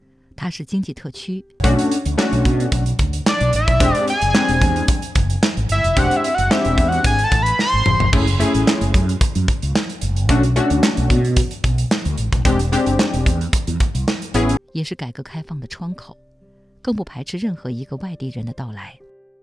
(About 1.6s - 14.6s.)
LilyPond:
<<
  \new Staff \with { instrumentName = "Analog synth lead" } { \time 4/4 \key e \mixolydian \tempo 4 = 111 r2. d''8 e''8~ | e''8 gis''4. r4. e''8 | \tuplet 3/2 { fis''8 e''8 fis''8 e''4 fis''8 gis''8 a''8 b''8 } bis''4 | r1 |
r1 | r1 | }
  \new Staff \with { instrumentName = "Analog polysynth" } { \time 4/4 \key e \mixolydian <a cis' d' fis'>8 r8 <a cis' d' fis'>4 r2 | <gis bis d' g'>8 r8 <g gis bis d'>4 r2 | <gis bis d' g'>8 r8 <gis bis d' g'>4 r2 | <a cis' e' gis'>8 <a cis' e' gis'>4 r2 r8 |
<a cis' d' fis'>8 <a cis' d' fis'>4 r2 r8 | <gis bis d' g'>8 <gis bis d' g'>4 r2 <b cis' e' gis'>8 | }
  \new Staff \with { instrumentName = "Fretless electric bass" } { \clef bass \time 4/4 \key e \mixolydian b,,16 r8 d,16 r16 b,,16 b,8 b,,8 d,8 r16 b,,16 a,,16 b,,16 | e,,16 r8 fis,,16 r16 e,,16 e,8 r8 fis,,8 r16 gis,,16 g,,16 eis,,16 | e,,16 r8 fis,,16 r16 e,,16 e,8 gis,,8 a,,8 r16 gis,,16 eis,,16 g,,16 | fis,,8. a,,16 r16 fis,,16 fis,8 r16 fis,16 r16 cis,16 r8 fis,,8 |
b,,8. d,16 r16 b,,16 b,8. r16 b,,8 r16 d,16 a,,16 b,,16 | e,,8. fis,,16 r16 e,,16 e,8 r16 e,16 r16 bis,,16 r8 a,,8 | }
  \new DrumStaff \with { instrumentName = "Drums" } \drummode { \time 4/4 <hh bd>16 hh16 hh16 hh16 <hc sn>16 hh16 <hh bd>16 hh16 <hh bd>16 hh16 <hh bd>16 hh16 <hc sn>16 hh16 hh16 <hh bd>16 | <hh bd>16 hh16 hh16 hh16 <hc sn>16 hh16 <hh bd>16 hh16 <hh bd>16 hh16 <hh bd>16 hh16 <hc sn>16 hh16 hh16 hh16 | <hh bd>16 hh16 hh16 hh16 <hc sn>16 hh16 <hh bd>16 hh16 <hh bd>16 hh16 <hh bd>16 hh16 sn8 toml16 tomfh16 | <cymc bd>16 hh16 hh16 hh16 <hc sn>16 hh16 <hh bd>16 hh16 <hh bd>16 hh16 <hh bd>16 hh16 <hc sn>16 hh16 hh16 hh16 |
<hh bd>16 hh16 hh16 hh16 <hc sn>16 hh16 <hh bd>16 hh16 <hh bd>16 hh16 <hh bd>16 hh16 <hc sn>16 hh16 hh16 <hh bd>16 | <hh bd>16 hh16 hh16 hh16 <hc sn>16 hh16 <hh bd>16 hh16 <hh bd>16 hh16 <hh bd>16 hh16 <hc sn>16 hh16 hh16 hh16 | }
>>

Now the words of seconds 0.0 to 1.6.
它是经济特区，